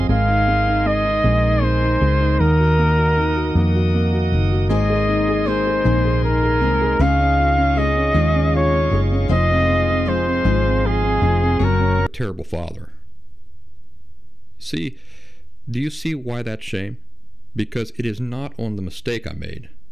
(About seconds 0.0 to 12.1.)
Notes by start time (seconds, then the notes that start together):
Already playing: F3 C4 D#5 F5 G#5
0.09 G#1 G#3 A#4 F5 G#5 C6
0.28 D#4
0.48 G#3
0.67 D#4
0.86 G#3 D#5
1.05 D#4
1.24 A#1 G#3
1.43 D#4
1.62 G#3 C5
1.82 D#4
2.01 C#2 G#3
2.21 D#4
2.40 D#2 D#3 A#4 F#5 D#6
2.59 F#4
2.78 A#3
2.97 F#4
3.17 D#3
3.36 F#4
3.55 F2 A#3
3.75 F#4
3.94 A#3
4.13 F#4
4.32 F#1 D#3
4.51 F#4
4.69 G#1 G#2 D#3 G#3 A#3 C4 D#4 G#4 D#5 G#5 C6
4.90 G#4
5.09 D#4
5.29 G#4
5.46 G#3 A#3 C4 D#4 G#4 C5
5.67 G#4
5.85 A#1 G#2 D#3 A#3 C4 D#4 G#4
6.05 G#4
6.23 D#4 A#4
6.43 G#4
6.61 C2 G#3 A#3 C4 D#4 G#4
6.81 G#4
6.99 C#2 C#3 G#3 D#4 F4 G#4 F5 C#6
7.19 C#4
7.38 F4
7.58 C#4
7.76 G#3 D#4 F4 G#4 D#5
7.96 C#4
8.14 D#2 C#3 G#3 D#4 F4 G#4
8.34 C#4
8.55 F4 C#5
8.74 C#4
8.90 F#1 D#4 F4 G#4
9.12 C#4
9.28 F1 F3 G#3 C4 D#4 G#4 D#5 C6
9.50 C4
9.69 F3
9.88 C4
10.05 F3 G#3 C4 D#4 G#4 C5
10.26 C4
10.45 G#1 F3 G#3 C4 D#4 G#4
10.65 C4
10.84 F3 G#4
11.03 C4
11.21 F1 F3 C4 D#4 G#4
11.42 C4
11.59 F#1 F#3 C#4 F#4 A#4 C#5 F#5 C#6
11.64 A#4
11.80 C#4
11.99 F#3